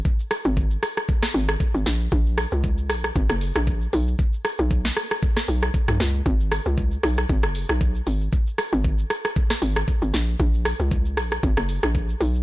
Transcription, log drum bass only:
X:1
M:4/4
L:1/16
Q:"Swing 16ths" 1/4=116
K:F#mix
V:1 name="Log drum bass" clef=bass
z3 G,,,3 z4 G,,,2 z G,,, A,,,2 | A,,,3 C,,3 A,,,2 G,,, F,,,2 A,,,3 B,,,2 | z3 B,,,3 z4 B,,,2 z B,,, C,,2 | G,,,3 C,,3 B,,,2 G,,, F,,,2 B,,,3 G,,,2 |
z3 G,,,3 z4 G,,,2 z G,,, A,,,2 | A,,,3 C,,3 A,,,2 G,,, F,,,2 A,,,3 B,,,2 |]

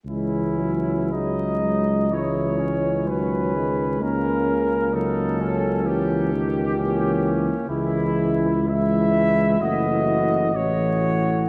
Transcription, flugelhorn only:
X:1
M:4/4
L:1/8
Q:1/4=64
K:C#m
V:1 name="Flugelhorn"
C2 D2 E C3 | C2 D C2 z C2 | E2 E2 F2 F2 |]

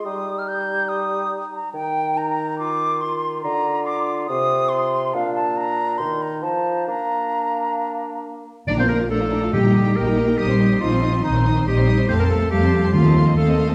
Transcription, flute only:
X:1
M:4/4
L:1/16
Q:1/4=141
K:Eb
V:1 name="Flute"
e'3 f' g'4 e'6 b2 | [K:Bb] g4 b4 d'4 c'4 | b4 d'4 e'4 c'4 | f2 a2 b4 c'2 b2 a4 |
b12 z4 | z16 | z16 | z16 |]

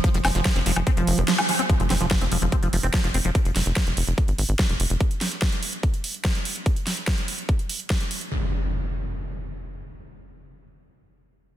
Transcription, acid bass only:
X:1
M:4/4
L:1/16
Q:1/4=145
K:Fm
V:1 name="Acid bass" clef=bass
F, F, C F, F, C F, F, C F,2 F F, F F, C | F, F, C F, F, C F, F, C F, F, C F, F, C F, | z16 | z16 |
z16 | z16 | z16 |]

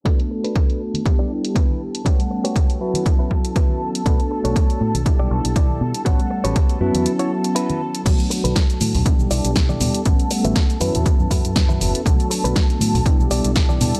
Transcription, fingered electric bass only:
X:1
M:4/4
L:1/16
Q:"Swing 16ths" 1/4=120
K:Bm
V:1 name="Fingered electric bass" clef=bass
z16 | z16 | B,,, z2 B,,, z2 A,, B,,,2 B,,, B,,, B,,,3 B,, z | A,,, z2 A,,, z2 F,, E,, z8 |
B,,, z2 B,,, z2 A,, B,,,2 B,,, B,,, B,,,3 B,, z | A,,, z2 A,,, z2 F,, E,,2 F,, F,, F,,3 F,,, z | B,,, z2 B,,, z2 A,, B,,,2 B,,, B,,, B,,,3 B,, z |]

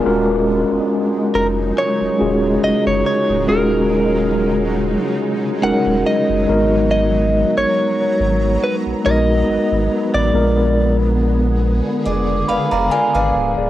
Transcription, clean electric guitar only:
X:1
M:4/4
L:1/16
Q:"Swing 16ths" 1/4=70
K:Ebm
V:1 name="Clean electric guitar"
z6 B2 d4 e d d2 | B8- B2 g2 e4 | e3 d4- d c2 e4- e =d- | =d3 z12 z |]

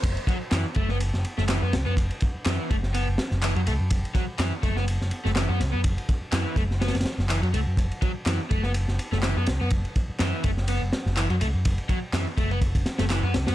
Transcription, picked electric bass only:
X:1
M:4/4
L:1/16
Q:"Swing 16ths" 1/4=124
K:F#m
V:1 name="Picked electric bass" clef=bass
F,,, z3 F,, z F,,,3 F,,, z F,,,2 F,, C,, F,, | F,,, z3 F,, z F,,,3 F,,, z F,,,2 F,, C,, F,, | F,,, z3 F,, z F,,,3 F,,, z F,,,2 F,, C,, F,, | F,,, z3 F,, z F,,,3 F,,, z F,,,2 F,, C,, F,, |
F,,, z3 F,, z F,,,3 F,,, z F,,,2 F,, C,, F,, | F,,, z3 F,, z F,,,3 F,,, z F,,,2 F,, C,, F,, | F,,, z3 F,, z F,,,3 F,,, z F,,,2 F,, C,, F,, |]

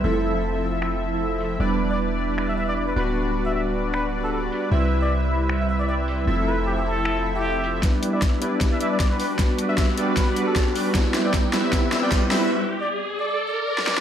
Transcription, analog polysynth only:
X:1
M:4/4
L:1/16
Q:"Swing 16ths" 1/4=154
K:G
V:1 name="Analog polysynth"
[=F,CEAe]16 | [G,DEBd]12- [G,DEBd]2 [G,DFBd]2- | [G,DFBd]16 | [G,CEBe]16 |
[=F,CEAe]16 | [G,Dd]3 [G,DEBe]3 [G,DEBd]3 [G,DEBd]3 [G,D]4 | [G,DBd]3 [G,DFBe]3 [G,DFBd]3 [G,DFBd]3 [G,DFd]4 | [G,CEe]3 [G,CEBg]3 [G,CEBe]2 [G,CEBe]3 [G,CEBg]3 [G,CEBe]2 |
z16 |]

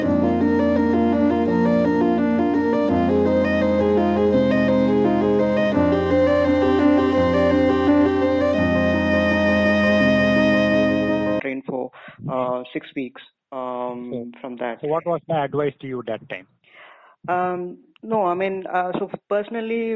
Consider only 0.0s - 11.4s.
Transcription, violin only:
X:1
M:4/4
L:1/16
Q:1/4=84
K:Fdor
V:1 name="Violin"
D F B d B F D F B d B F D F B d | F A c e c A F A c e c A F A c e | D G c d c G D G c d c G D G c d | e16 |]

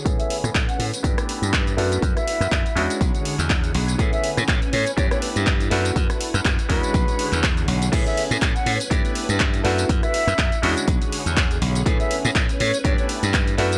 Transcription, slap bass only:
X:1
M:4/4
L:1/16
Q:"Swing 16ths" 1/4=122
K:A
V:1 name="Slap bass" clef=bass
A,, z2 A,, A,, z A,, z =G,, z2 G,,3 F,,2 | F,, z2 F,, F,, z E,, z B,,, z2 E,,3 B,,,2 | A,, z2 A,, A,, z A,, z =G,, z2 G,,3 F,,2 | F,, z2 F,, F,, z E,, z B,,, z2 E,,3 B,,,2 |
A,, z2 A,, A,, z A,, z =G,, z2 G,,3 F,,2 | F,, z2 F,, F,, z E,, z B,,, z2 E,,3 B,,,2 | A,, z2 A,, A,, z A,, z =G,, z2 G,,3 F,,2 |]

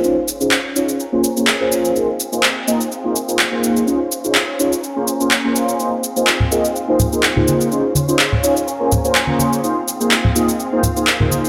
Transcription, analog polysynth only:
X:1
M:4/4
L:1/16
Q:"Swing 16ths" 1/4=125
K:Ab
V:1 name="Analog polysynth"
[DEFAc] z2 [DEFAc] z2 [DEFAd] z2 [B,DFAc] z [B,DFAc] z [B,DFAc]3 | [B,EFAc] z2 [B,EFAc] z2 [B,EFAe] z2 [B,EFAc] z [B,EFAc] z [B,EFAc]3 | [DEFAc] z2 [DEFAc] z2 [DEFAd] z2 [B,DFAc] z [B,DFAc] z [B,DFAc]3 | [B,EFAc] z2 [B,EFAc] z2 [B,EFAe] z2 [B,EFAc] z [B,EFAc] z [B,EFAc]3 |
[DEFAc] z2 [DEFAc] z2 [DEFAd] z2 [B,DFAc] z [B,DFAc] z [B,DFAc]3 | [B,EFAc] z2 [B,EFAc] z2 [B,EFAe] z2 [B,EFAc] z [B,EFAc] z [B,EFAc]3 |]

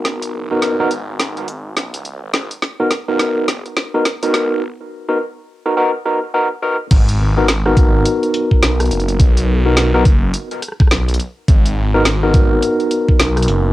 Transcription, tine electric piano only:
X:1
M:4/4
L:1/16
Q:"Swing 16ths" 1/4=105
K:G#m
V:1 name="Tine electric piano"
[B,DFA]3 [B,DFA]2 [B,DFA] z8 z2 | z3 [B,DFA] z [B,DFA]3 z3 [B,DFA] z [B,DFA]3 | z3 [B,DFA] z3 [B,DFA] [B,DFA] z [B,DFA] z [B,DFA] z [B,DFA] z | z3 [B,DFA] z [B,DFA]8- [B,DFA]3- |
[B,DFA]3 [B,DFA]2 [B,DFA] z8 z2 | z3 [B,DFA] z [B,DFA]8- [B,DFA]3 |]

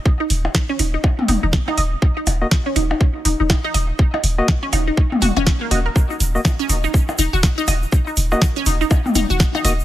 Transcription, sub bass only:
X:1
M:4/4
L:1/16
Q:"Swing 16ths" 1/4=122
K:Ebm
V:1 name="Sub bass" clef=bass
z2 E,,, z3 E,,, z3 E,,, E,,, z2 E,,, z | z2 E,,, z3 E,,, z3 E,,, E,,, z2 E,,, z | z2 E,,, z3 E,,, z3 E,,, E,,, z2 E,,, z | z2 E,,, z3 E,,, z3 E,,, E,,, z2 E,,, z |
z2 E,,, z3 E,,, z3 E,,, E,,, z2 E,,, z |]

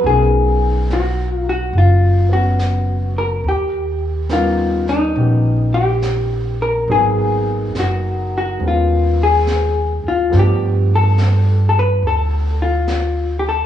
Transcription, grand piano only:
X:1
M:4/4
L:1/8
Q:"Swing" 1/4=70
K:D#m
V:1 name="Grand piano"
[F,B,CDA]4- [F,B,CDA] [B,CF]3 | z2 [=G,B,CDA]2 [B,C=G]4 | [F,A,B,DG]4 [G,B,C]4 | [=F,=A,B,=D=G]8 |]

